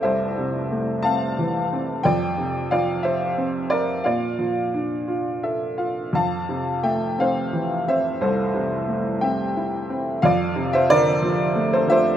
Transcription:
<<
  \new Staff \with { instrumentName = "Upright piano" } { \time 6/8 \key f \major \tempo 4. = 59 <c'' e''>4. <f'' a''>4. | <d'' g''>4 <d'' f''>8 <c'' e''>4 <bes' d''>8 | <d'' f''>2~ <d'' f''>8 r8 | <f'' a''>4 <e'' g''>8 <c'' f''>4 <c'' e''>8 |
<a' c''>4. <e'' g''>4 r8 | <d'' f''>8. <c'' e''>16 <bes' d''>4~ <bes' d''>16 <a' c''>16 <c'' e''>8 | }
  \new Staff \with { instrumentName = "Upright piano" } { \time 6/8 \key f \major <c, c' e'>8 c8 a8 c'8 e8 c'8 | f,8 c8 f4 c'4 | bes,8 f8 d'8 f'8 <a' e''>8 <f' f''>8 | f,8 c8 a8 c'8 e8 c'8 |
c,8 c8 a8 c'8 e'8 c'8 | f,8 c8 d8 f8 a8 f8 | }
>>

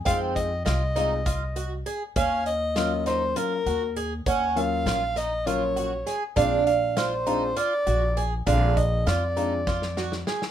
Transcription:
<<
  \new Staff \with { instrumentName = "Soprano saxophone" } { \time 7/8 \key ees \dorian \tempo 4 = 100 f''8 ees''8 ees''2 r8 | f''8 ees''4 c''8 bes'4 r8 | ges''8 f''4 ees''8 des''4 r8 | f''8 f''8 c''4 d''4 r8 |
f''8 ees''8 d''2 r8 | }
  \new Staff \with { instrumentName = "Twelve-string acoustic guitar" } { \time 7/8 \key ees \dorian c'4 f'8 ees'8 f'8 ges'8 aes'8 | des'4 f'8 ees'8 f'8 ges'8 aes'8 | des'4 f'8 ees'8 f'8 ges'8 aes'8 | d'4 f'8 ees'8 f'8 ges'8 aes'8 |
d4 f'8 ees'8 f'8 ges'8 aes'8 | }
  \new Staff \with { instrumentName = "Grand piano" } { \time 7/8 \key ees \dorian <aes c' ees' f'>8 r4 <aes c' ees' f'>8 r4. | r4 <ges bes des' f'>4 <ges bes des' f'>8 r4 | r8 <ges bes des' f'>8 r4 <ges bes des' f'>8 r4 | <aes c' d' f'>8 r4 <aes c' d' f'>8 r4. |
<aes c' d' f'>8 r4 <aes c' d' f'>8 r4. | }
  \new Staff \with { instrumentName = "Upright bass" } { \clef bass \time 7/8 \key ees \dorian f,4 c,2 r8 | ees,2 r8 ees,4 | ees,4 bes,,2 r8 | bes,,2 r8 bes,,4 |
bes,,4 f,2 r8 | }
  \new DrumStaff \with { instrumentName = "Drums" } \drummode { \time 7/8 <hh bd>8 <hh bd>8 <hh sn>8 <hh sn>8 <hh bd>8 hh8 hh8 | <hh bd>8 hh8 <hh sn>8 <hh sn>8 hh8 hh8 hh8 | <hh bd>8 hh8 <hh sn>8 <hh sn>8 hh8 hh8 <hh sn>8 | <hh bd>8 hh8 <hh sn>8 hh8 hh8 hh8 hh8 |
<hh bd>8 <hh bd>8 <hh sn>8 hh8 <bd sn>16 sn16 sn16 sn16 sn16 sn16 | }
>>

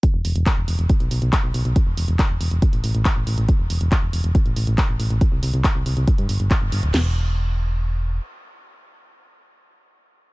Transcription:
<<
  \new Staff \with { instrumentName = "FM bass" } { \clef bass \time 4/4 \key g \major \tempo 4 = 139 r16 e,,16 e,,16 e,,16 r16 e,,16 e,,16 e,,16 r16 b,,16 b,,16 b,,16 r16 b,,16 b,,16 b,,16 | r16 e,,16 e,,16 e,,16 r16 e,,16 e,,16 e,,16 r16 a,,16 a,,16 a,,16 r16 a,,16 a,,16 a,,16 | r16 e,,16 e,,16 e,,16 r16 e,,16 e,,16 e,,16 r16 a,,16 a,,16 a,,16 r16 a,,16 a,,16 a,,16 | r16 c,16 c,16 c,16 r16 c,16 c,16 c,16 r16 g,16 g,,16 g,,16 r16 g,,16 g,,16 d,,16 |
e,,2. r4 | r1 | }
  \new DrumStaff \with { instrumentName = "Drums" } \drummode { \time 4/4 <hh bd>8 hho16 hh16 <hc hh bd>8 hho16 hh16 <hh bd>16 hh16 hho16 hh16 <hc hh bd>8 hho16 hh16 | <hh bd>8 hho16 hh16 <hc hh bd>8 hho16 hh16 <hh bd>16 hh16 hho16 hh16 <hc hh bd>8 hho16 hh16 | <hh bd>8 hho16 hh16 <hc hh bd>8 hho16 hh16 <hh bd>16 hh16 hho16 hh16 <hc hh bd>8 hho16 hh16 | <hh bd>8 hho16 hh16 <hc hh bd>8 hho16 hh16 <hh bd>16 hh16 hho16 hh16 <hc hh bd>8 hho16 hh16 |
<cymc sn>4 r4 r4 r4 | r4 r4 r4 r4 | }
>>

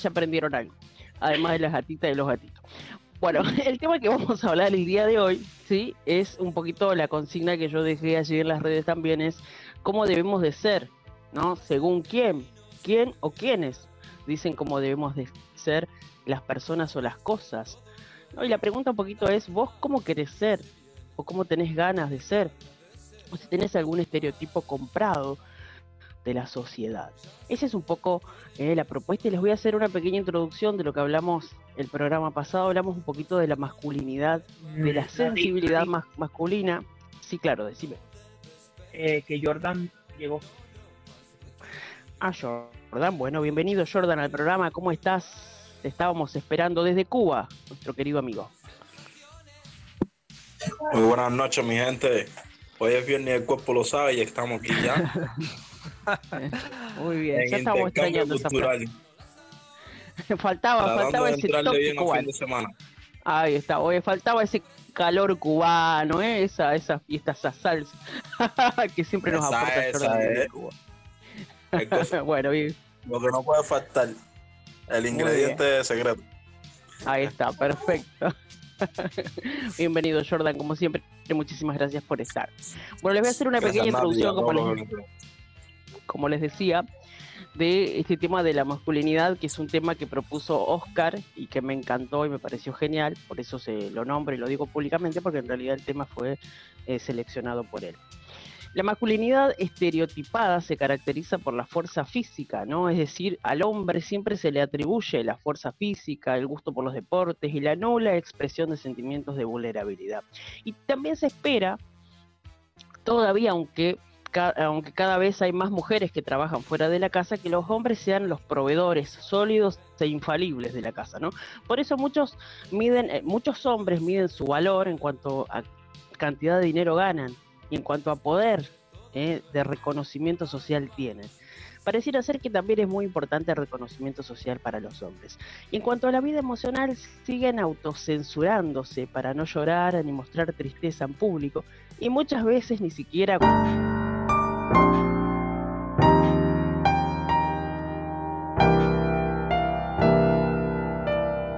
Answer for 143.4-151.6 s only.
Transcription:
<<
  \new Staff \with { instrumentName = "Grand piano" } { \time 6/8 \key c \mixolydian \tempo 4. = 46 bes''4 d'''8 c'''4. | bes''4 g''8 bes''8 r4 | g''4 f''8 e''4 d''8 | }
  \new Staff \with { instrumentName = "Grand piano" } { \time 6/8 \key c \mixolydian <g,, g a d' g'>4. <bes,, f c' d' g'>4. | <ees, f c' ees' g'>2. | <c, e bes d' g'>4. <c, e bes d' g'>4. | }
>>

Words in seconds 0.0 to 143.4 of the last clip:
ya aprendieron algo. Además de las gatitas y los gatitos. Bueno, el tema que vamos a hablar el día de hoy, sí, es un poquito la consigna que yo dejé allí en las redes también, es cómo debemos de ser, ¿no? Según quién, quién o quiénes dicen cómo debemos de ser las personas o las cosas. Y la pregunta un poquito es, ¿vos cómo querés ser? ¿O cómo tenés ganas de ser? ¿O si tenés algún estereotipo comprado? De la sociedad. Esa es un poco eh, la propuesta y les voy a hacer una pequeña introducción de lo que hablamos el programa pasado. Hablamos un poquito de la masculinidad, de la mm, sensibilidad masculina. Sí, claro, decime. Eh, que Jordan llegó. Ah, Jordan, bueno, bienvenido Jordan al programa. ¿Cómo estás? Te estábamos esperando desde Cuba, nuestro querido amigo. Muy buenas noches, mi gente. Hoy es viernes, el cuerpo lo sabe y estamos aquí ya. Muy bien, ya estamos extrañando esa faltaba, faltaba ese toque cubano. Ahí está, oye, faltaba ese calor cubano, ¿eh? esa, esa fiesta, esa salsa que siempre nos aporta esa, Cuba. bueno, bien. Lo que no puede faltar, el ingrediente secreto. Ahí está, perfecto. Bienvenido Jordan, como siempre, muchísimas gracias por estar. Bueno, les voy a hacer una pequeña introducción, como les, como les decía, de este tema de la masculinidad, que es un tema que propuso Oscar y que me encantó y me pareció genial, por eso se lo nombro y lo digo públicamente, porque en realidad el tema fue eh, seleccionado por él. La masculinidad estereotipada se caracteriza por la fuerza física, ¿no? Es decir, al hombre siempre se le atribuye la fuerza física, el gusto por los deportes y la nula expresión de sentimientos de vulnerabilidad. Y también se espera, todavía aunque aunque cada vez hay más mujeres que trabajan fuera de la casa, que los hombres sean los proveedores sólidos e infalibles de la casa, ¿no? Por eso muchos miden, eh, muchos hombres miden su valor en cuanto a cantidad de dinero ganan y en cuanto a poder eh, de reconocimiento social tienen pareciera ser que también es muy importante el reconocimiento social para los hombres. Y en cuanto a la vida emocional, siguen autocensurándose para no llorar ni mostrar tristeza en público, y muchas veces ni siquiera